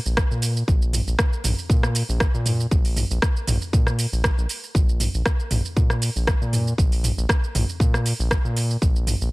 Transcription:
0.06 analog synth bass A#1, shaker
0.17 kick, cross-stick, shaker
0.31 analog synth bass A#2, shaker
0.42 open hi-hat, shaker
0.57 shaker
0.68 analog synth bass A#1, kick, shaker
0.82 shaker
0.93 mid tom, open hi-hat, shaker
1.07 analog synth bass A#1, shaker
1.19 kick, cross-stick, shaker
1.33 shaker
1.44 analog synth bass A#1, mid tom, open hi-hat, shaker
1.59 shaker
1.70 analog synth bass A#2, kick, shaker
1.83 cross-stick, shaker
1.95 open hi-hat, shaker
2.09 analog synth bass A#1, shaker
2.20 kick, cross-stick, shaker
2.34 analog synth bass A#2, shaker
2.46 mid tom, open hi-hat, shaker
2.60 shaker
2.71 analog synth bass A#1, kick, shaker
2.85 open hi-hat, shaker
2.96 mid tom, open hi-hat, shaker
3.11 analog synth bass A#1, shaker
3.22 kick, cross-stick, shaker
3.37 shaker
3.47 analog synth bass A#1, mid tom, open hi-hat, shaker
3.62 shaker
3.73 analog synth bass A#2, kick, shaker
3.87 cross-stick, shaker
3.99 open hi-hat, shaker
4.12 analog synth bass A#1, shaker
4.24 kick, cross-stick, shaker
4.38 analog synth bass A#1, shaker
4.49 open hi-hat, shaker
4.64 shaker
4.75 analog synth bass A#1, kick, shaker
4.89 shaker
5.00 mid tom, open hi-hat, shaker
5.14 analog synth bass A#1, shaker
5.26 kick, cross-stick, shaker
5.40 shaker
5.51 analog synth bass A#1, mid tom, open hi-hat, shaker
5.65 shaker
5.76 analog synth bass A#2, kick, shaker
5.90 cross-stick, shaker
6.02 open hi-hat, shaker
6.16 analog synth bass A#1, shaker
6.27 kick, cross-stick, shaker
6.41 analog synth bass A#2, shaker
6.53 mid tom, open hi-hat, shaker
6.67 shaker
6.78 analog synth bass A#1, kick, shaker
6.92 open hi-hat, shaker
7.04 mid tom, open hi-hat, shaker
7.18 analog synth bass A#1, shaker
7.29 kick, cross-stick, shaker
7.44 shaker
7.55 analog synth bass A#1, mid tom, open hi-hat, shaker
7.69 shaker
7.80 analog synth bass A#2, kick, shaker
7.94 cross-stick, shaker
8.06 open hi-hat, shaker
8.19 analog synth bass A#1, shaker
8.31 kick, cross-stick, shaker
8.45 analog synth bass A#2, shaker
8.56 open hi-hat, shaker
8.71 shaker
8.82 analog synth bass A#1, kick, shaker
8.96 shaker
9.07 mid tom, open hi-hat, shaker
9.21 analog synth bass A#1, shaker

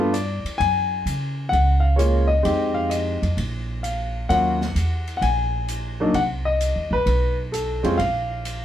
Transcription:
Already playing: upright bass G2, grand piano A3 B3
0.00 grand piano D4 F4
0.13 grand piano D5, hi-hat pedal, ride
0.44 muted upright bass stroke, ride
0.58 upright bass F#2, grand piano G#5, kick, ride
1.06 upright bass C#3, hi-hat pedal, ride
1.49 upright bass C#2, grand piano F#5, kick
1.53 ride
1.80 grand piano F5
1.96 grand piano G#3 A#3 C#4 F4 C#5, hi-hat pedal, ride
2.27 grand piano D#5
2.43 upright bass F2, grand piano G#3 C4 D#4 G4, kick, ride
2.74 grand piano F5
2.90 grand piano D#5, hi-hat pedal, ride
3.22 upright bass F2, ride
3.37 upright bass A#1, kick, ride
3.83 grand piano F5, hi-hat pedal, ride
4.29 upright bass D#2, grand piano F#3 A#3 C#4 F4 F#5, kick, ride
4.61 snare
4.75 upright bass E2, hi-hat pedal, ride
5.08 ride
5.17 grand piano F#5
5.21 upright bass A#1, grand piano G#5, kick, ride
5.68 hi-hat pedal, ride
6.00 grand piano F#3 A#3 D4 D#4
6.14 upright bass C2, grand piano F#5, kick, ride
6.45 grand piano D#5
6.61 hi-hat pedal, ride
6.76 upright bass D#2
6.91 upright bass A#1, grand piano B4
7.06 upright bass B1, kick, ride
7.52 grand piano A4, hi-hat pedal, ride
7.83 upright bass F2, grand piano G#3 C4 C#4 F4, ride
7.98 upright bass A#1, grand piano F5, kick, ride
8.45 hi-hat pedal, ride

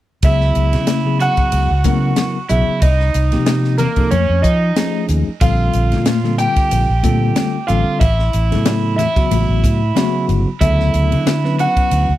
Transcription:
0.23 fingered electric bass C#2, tine electric piano C#3 F#3 B3 E4 G#4, overdriven electric guitar E4, grand piano E5, kick, hi-hat pedal, ride, muted conga
0.41 snare
0.55 fingered electric bass C#2, hi-hat pedal, ride
0.73 fingered electric bass C#3, snare, ride
0.87 snare, hi-hat pedal, ride, high conga
1.05 tine electric piano C#3 F#3 B3 E4 G#4
1.20 overdriven electric guitar F#4, grand piano F#5, hi-hat pedal, ride
1.37 muted fingered electric bass stroke, kick, ride
1.52 fingered electric bass C#2, hi-hat pedal, ride, muted conga
1.71 fingered electric bass C#2
1.84 tine electric piano C#3 F#3 B3 E4 A#4, fingered electric bass C#3, kick, hi-hat pedal, ride, muted conga, high conga
2.16 snare, hi-hat pedal, ride, high conga
2.49 fingered electric bass B1, tine electric piano C#3 F#3 B3 E4 G#4, overdriven electric guitar E4, grand piano E5, hi-hat pedal, ride, muted conga
2.68 muted fingered electric bass stroke
2.82 fingered electric bass C2, overdriven electric guitar D#4, grand piano D#5, kick, hi-hat pedal, ride, muted conga
3.00 snare
3.14 fingered electric bass C2, hi-hat pedal, ride
3.32 tine electric piano C3 F3 A#3 D#4 G4, fingered electric bass C3, snare, ride
3.46 snare, hi-hat pedal, ride, high conga
3.64 snare
3.78 overdriven electric guitar A#3, grand piano A#4, snare, hi-hat pedal, ride, low conga
3.96 tine electric piano C3 F3 A#3 D#4 A4, muted fingered electric bass stroke, kick, ride
4.11 fingered electric bass F2, overdriven electric guitar C#4, grand piano C#5, hi-hat pedal, ride, muted conga, high conga
4.29 fingered electric bass F2
4.42 fingered electric bass F3, overdriven electric guitar D#4, grand piano D#5, kick, hi-hat pedal, ride, muted conga
4.76 tine electric piano F3 A3 C#4 D#4 G#4, snare, hi-hat pedal, ride, high conga
5.09 fingered electric bass D#2, hi-hat pedal, ride, muted conga
5.28 muted fingered electric bass stroke
5.41 fingered electric bass A#1, tine electric piano D3 G3 C4 F4 A4, overdriven electric guitar F4, grand piano F5, kick, hi-hat pedal, ride, muted conga
5.73 fingered electric bass A#1, hi-hat pedal, ride
5.92 fingered electric bass A#2, snare, ride
6.06 snare, hi-hat pedal, ride, high conga
6.24 tine electric piano D3 G3 C4 F4 A4, snare
6.38 overdriven electric guitar G4, grand piano G5, hi-hat pedal, ride
6.56 muted fingered electric bass stroke, kick, ride
6.71 fingered electric bass A#1, hi-hat pedal, ride, muted conga
6.89 fingered electric bass A#1
7.03 fingered electric bass A#2, tine electric piano D3 G3 C4 F4 A4, kick, hi-hat pedal, ride, muted conga, high conga
7.36 snare, hi-hat pedal, ride, high conga
7.67 fingered electric bass A1, tine electric piano D3 G3 C4 F4 A4, overdriven electric guitar F4, grand piano F5, hi-hat pedal, ride, muted conga
7.88 muted fingered electric bass stroke
7.99 fingered electric bass A1, overdriven electric guitar E4, grand piano E5, kick, hi-hat pedal, ride, muted conga
8.19 snare
8.33 fingered electric bass A1, hi-hat pedal, ride
8.51 fingered electric bass A2, tine electric piano C#3 F#3 B3 E4 A4, snare, ride
8.65 snare, hi-hat pedal, ride, high conga
8.96 overdriven electric guitar E4, grand piano E5, snare, hi-hat pedal, ride, low conga
9.16 tine electric piano C#3 F#3 B3 E4 F#4, muted fingered electric bass stroke, kick, ride
9.31 fingered electric bass A1, hi-hat pedal, ride, muted conga, high conga
9.49 fingered electric bass A1
9.64 fingered electric bass A2, kick, hi-hat pedal, ride, muted conga
9.95 tine electric piano C#3 F#3 B3 E4 F#4, snare, hi-hat pedal, ride, high conga
10.29 fingered electric bass G1, hi-hat pedal, ride, muted conga
10.47 muted fingered electric bass stroke
10.61 fingered electric bass D2, tine electric piano C#3 F#3 B3 E4 A4, overdriven electric guitar E4, grand piano E5, kick, hi-hat pedal, ride, muted conga
10.80 snare
10.94 fingered electric bass D2, hi-hat pedal, ride
11.12 fingered electric bass D3, ride
11.27 snare, hi-hat pedal, ride, high conga
11.44 tine electric piano F#3 B3 C#4 E4 B4, snare
11.59 overdriven electric guitar F#4, grand piano F#5, hi-hat pedal, ride
11.77 muted fingered electric bass stroke, kick, ride
11.91 fingered electric bass D2, hi-hat pedal, ride, muted conga
12.09 fingered electric bass D2

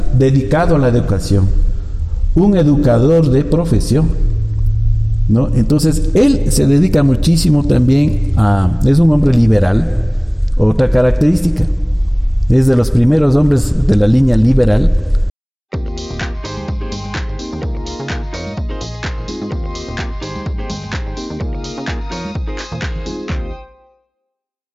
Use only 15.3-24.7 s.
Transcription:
15.73 analog synth bass D#2, reed electric piano A#3 C4 F4 G4, violin section G4 D#5 C6, muted clean electric guitar stroke, kick, tambourine
15.86 muted clean electric guitar stroke, tambourine
15.97 muted clean electric guitar stroke, open hi-hat, tambourine
16.10 analog synth bass D#1, tambourine
16.21 reed electric piano A#3 C4 F4 G4, kick, clap, tambourine
16.35 tambourine
16.44 analog synth bass G#1, violin section G#3 G5, clean electric guitar D#4 G4 G#4 C5, open hi-hat, tambourine
16.57 analog synth bass D#2, tambourine, high conga
16.68 analog synth bass G#2, kick, tambourine
16.80 reed electric piano A#3 C4 D#4 G4, clean electric guitar D#4 G4 G#4 C5, tambourine
16.92 analog synth bass G#1, open hi-hat, tambourine, high conga
17.04 muted clean electric guitar stroke, tambourine, high conga
17.15 clean electric guitar D#4 G4 G#4 C5, kick, clap, tambourine
17.29 analog synth bass G#1, tambourine
17.39 reed electric piano A#3 C4 D#4 G4, open hi-hat, tambourine
17.52 analog synth bass D#2, tambourine
17.62 analog synth bass C#2, reed electric piano A#3 D#4 F4 G#4, violin section F4 D#5 A#5, muted clean electric guitar stroke, kick, tambourine
17.75 muted clean electric guitar stroke, tambourine
17.86 muted clean electric guitar stroke, open hi-hat, tambourine
17.99 analog synth bass C#3, tambourine
18.10 reed electric piano A#3 D#4 F4 G#4, kick, clap, tambourine
18.23 tambourine
18.33 analog synth bass F2, clean electric guitar D#4 F4 A#4 C#5, open hi-hat, tambourine
18.46 analog synth bass G#2, tambourine, high conga
18.57 analog synth bass A#2, violin section G#4 C6, kick, tambourine
18.69 reed electric piano C4 D#4 F4 G#4, clean electric guitar D#4 G#4 A#4 C5, tambourine
18.81 analog synth bass A#1, open hi-hat, tambourine
18.93 muted clean electric guitar stroke, tambourine
19.04 clean electric guitar D#4 G#4 A#4 C5, kick, clap, tambourine
19.18 analog synth bass A#1, tambourine
19.28 reed electric piano C4 D#4 F4 G#4, open hi-hat, tambourine, high conga
19.41 analog synth bass G#2, tambourine
19.51 analog synth bass D#2, reed electric piano A#3 C4 F4 G4, violin section G4 D#5, muted clean electric guitar stroke, kick, tambourine
19.64 muted clean electric guitar stroke, tambourine
19.74 muted clean electric guitar stroke, open hi-hat, tambourine
19.88 analog synth bass D#1, tambourine
19.99 reed electric piano A#3 C4 F4 G4, kick, clap, tambourine
20.12 tambourine
20.22 analog synth bass G#1, violin section G#3 G5, clean electric guitar D#4 G4 G#4 C5, open hi-hat, tambourine
20.35 analog synth bass D#2, tambourine, high conga
20.46 analog synth bass G#2, kick, tambourine
20.58 reed electric piano A#3 C4 D#4 G4, clean electric guitar D#4 G4 G#4 C5, tambourine
20.70 analog synth bass G#1, open hi-hat, tambourine, high conga
20.82 muted clean electric guitar stroke, tambourine, high conga
20.93 clean electric guitar D#4 G4 G#4 C5, kick, clap
21.06 analog synth bass G#1, tambourine
21.17 reed electric piano A#3 C4 D#4 G4, open hi-hat, tambourine
21.30 analog synth bass D#2, tambourine
21.40 analog synth bass C#2, reed electric piano A#3 D#4 F4 G#4, violin section A#4 F5 D#6, muted clean electric guitar stroke, kick, tambourine
21.53 muted clean electric guitar stroke, tambourine
21.64 muted clean electric guitar stroke, open hi-hat, tambourine
21.77 analog synth bass C#3, tambourine
21.87 reed electric piano A#3 D#4 F4 G#4, kick, clap, tambourine
22.01 tambourine
22.11 analog synth bass F2, clean electric guitar D#4 F4 A#4 C#5, open hi-hat, tambourine
22.25 analog synth bass G#2, tambourine, high conga
22.35 violin section C5 G#5, kick, tambourine
22.47 reed electric piano C4 D#4 F4 G#4, clean electric guitar D#4 G#4 A#4 C5, tambourine
22.59 clap, open hi-hat, tambourine
22.71 analog synth bass A#2, muted clean electric guitar stroke, tambourine, low conga
22.82 clean electric guitar D#4 G#4 A#4 C5, kick, clap, tambourine
22.95 tambourine, low conga
23.05 reed electric piano C4 D#4 F4 G#4, open hi-hat, tambourine, high conga
23.19 tambourine
23.29 analog synth bass D#2, reed electric piano A#3 C4 F4 G4, clean electric guitar D#4 G4 C5, violin section C5 G5 D#6, kick, clap, floor tom

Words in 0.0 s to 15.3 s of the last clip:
dedicado a la educación, un educador de profesión, ¿no? Entonces, él se dedica muchísimo también a, es un hombre liberal, otra característica, es de los primeros hombres de la línea liberal,